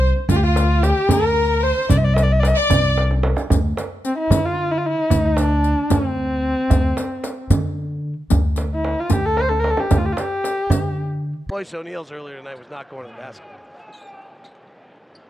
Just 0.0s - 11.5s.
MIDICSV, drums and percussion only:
0, 0, Header, 1, 3, 480
1, 0, Start_track
1, 0, Tempo, 534283
1, 268, Time_signature, 6, 3, 24, 8
1, 10334, End_track
2, 0, Start_track
2, 0, Title_t, "Riq"
2, 265, Note_on_c, 9, 54, 55
2, 355, Note_off_c, 9, 54, 0
2, 511, Note_on_c, 9, 54, 45
2, 601, Note_off_c, 9, 54, 0
2, 752, Note_on_c, 9, 54, 40
2, 842, Note_off_c, 9, 54, 0
2, 994, Note_on_c, 9, 54, 72
2, 1084, Note_off_c, 9, 54, 0
2, 1711, Note_on_c, 9, 54, 71
2, 1800, Note_off_c, 9, 54, 0
2, 1956, Note_on_c, 9, 54, 45
2, 2046, Note_off_c, 9, 54, 0
2, 2198, Note_on_c, 9, 54, 43
2, 2288, Note_off_c, 9, 54, 0
2, 2431, Note_on_c, 9, 54, 68
2, 2521, Note_off_c, 9, 54, 0
2, 3034, Note_on_c, 9, 54, 17
2, 3124, Note_off_c, 9, 54, 0
2, 3159, Note_on_c, 9, 54, 61
2, 3249, Note_off_c, 9, 54, 0
2, 3399, Note_on_c, 9, 54, 43
2, 3489, Note_off_c, 9, 54, 0
2, 3636, Note_on_c, 9, 54, 42
2, 3726, Note_off_c, 9, 54, 0
2, 3878, Note_on_c, 9, 54, 66
2, 3968, Note_off_c, 9, 54, 0
2, 4593, Note_on_c, 9, 54, 62
2, 4683, Note_off_c, 9, 54, 0
2, 4831, Note_on_c, 9, 54, 43
2, 4921, Note_off_c, 9, 54, 0
2, 5069, Note_on_c, 9, 54, 39
2, 5158, Note_off_c, 9, 54, 0
2, 5303, Note_on_c, 9, 54, 69
2, 5393, Note_off_c, 9, 54, 0
2, 6028, Note_on_c, 9, 54, 62
2, 6117, Note_off_c, 9, 54, 0
2, 6267, Note_on_c, 9, 54, 43
2, 6357, Note_off_c, 9, 54, 0
2, 6503, Note_on_c, 9, 54, 43
2, 6593, Note_off_c, 9, 54, 0
2, 6743, Note_on_c, 9, 54, 68
2, 6833, Note_off_c, 9, 54, 0
2, 7459, Note_on_c, 9, 54, 65
2, 7549, Note_off_c, 9, 54, 0
2, 7691, Note_on_c, 9, 54, 44
2, 7781, Note_off_c, 9, 54, 0
2, 8172, Note_on_c, 9, 54, 69
2, 8262, Note_off_c, 9, 54, 0
2, 8900, Note_on_c, 9, 54, 59
2, 8990, Note_off_c, 9, 54, 0
2, 9146, Note_on_c, 9, 54, 39
2, 9236, Note_off_c, 9, 54, 0
2, 9387, Note_on_c, 9, 54, 46
2, 9477, Note_off_c, 9, 54, 0
2, 9626, Note_on_c, 9, 54, 60
2, 9716, Note_off_c, 9, 54, 0
2, 10334, End_track
3, 0, Start_track
3, 0, Title_t, "Tombak"
3, 144, Note_on_c, 9, 62, 26
3, 234, Note_off_c, 9, 62, 0
3, 259, Note_on_c, 9, 64, 79
3, 348, Note_off_c, 9, 64, 0
3, 503, Note_on_c, 9, 63, 68
3, 593, Note_off_c, 9, 63, 0
3, 746, Note_on_c, 9, 63, 62
3, 836, Note_off_c, 9, 63, 0
3, 978, Note_on_c, 9, 64, 96
3, 1068, Note_off_c, 9, 64, 0
3, 1592, Note_on_c, 9, 62, 25
3, 1682, Note_off_c, 9, 62, 0
3, 1704, Note_on_c, 9, 64, 87
3, 1794, Note_off_c, 9, 64, 0
3, 1945, Note_on_c, 9, 63, 72
3, 2035, Note_off_c, 9, 63, 0
3, 2185, Note_on_c, 9, 63, 72
3, 2275, Note_off_c, 9, 63, 0
3, 2427, Note_on_c, 9, 64, 89
3, 2516, Note_off_c, 9, 64, 0
3, 2673, Note_on_c, 9, 63, 58
3, 2763, Note_off_c, 9, 63, 0
3, 2792, Note_on_c, 9, 62, 55
3, 2882, Note_off_c, 9, 62, 0
3, 2905, Note_on_c, 9, 63, 77
3, 2995, Note_off_c, 9, 63, 0
3, 3024, Note_on_c, 9, 62, 86
3, 3114, Note_off_c, 9, 62, 0
3, 3147, Note_on_c, 9, 64, 102
3, 3237, Note_off_c, 9, 64, 0
3, 3390, Note_on_c, 9, 63, 70
3, 3480, Note_off_c, 9, 63, 0
3, 3870, Note_on_c, 9, 64, 99
3, 3959, Note_off_c, 9, 64, 0
3, 4585, Note_on_c, 9, 64, 93
3, 4675, Note_off_c, 9, 64, 0
3, 4821, Note_on_c, 9, 63, 78
3, 4911, Note_off_c, 9, 63, 0
3, 5311, Note_on_c, 9, 64, 93
3, 5401, Note_off_c, 9, 64, 0
3, 6021, Note_on_c, 9, 64, 84
3, 6111, Note_off_c, 9, 64, 0
3, 6262, Note_on_c, 9, 63, 72
3, 6352, Note_off_c, 9, 63, 0
3, 6501, Note_on_c, 9, 63, 64
3, 6591, Note_off_c, 9, 63, 0
3, 6744, Note_on_c, 9, 64, 101
3, 6834, Note_off_c, 9, 64, 0
3, 7467, Note_on_c, 9, 64, 78
3, 7557, Note_off_c, 9, 64, 0
3, 7705, Note_on_c, 9, 63, 63
3, 7795, Note_off_c, 9, 63, 0
3, 7947, Note_on_c, 9, 63, 61
3, 8036, Note_off_c, 9, 63, 0
3, 8179, Note_on_c, 9, 64, 86
3, 8268, Note_off_c, 9, 64, 0
3, 8417, Note_on_c, 9, 63, 57
3, 8507, Note_off_c, 9, 63, 0
3, 8544, Note_on_c, 9, 62, 47
3, 8634, Note_off_c, 9, 62, 0
3, 8663, Note_on_c, 9, 63, 68
3, 8752, Note_off_c, 9, 63, 0
3, 8779, Note_on_c, 9, 62, 83
3, 8869, Note_off_c, 9, 62, 0
3, 8902, Note_on_c, 9, 64, 96
3, 8992, Note_off_c, 9, 64, 0
3, 9137, Note_on_c, 9, 63, 72
3, 9227, Note_off_c, 9, 63, 0
3, 9381, Note_on_c, 9, 63, 63
3, 9471, Note_off_c, 9, 63, 0
3, 9616, Note_on_c, 9, 64, 94
3, 9706, Note_off_c, 9, 64, 0
3, 10334, End_track
0, 0, End_of_file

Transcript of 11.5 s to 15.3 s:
Royce O'Neale's earlier tonight was not going to the basket.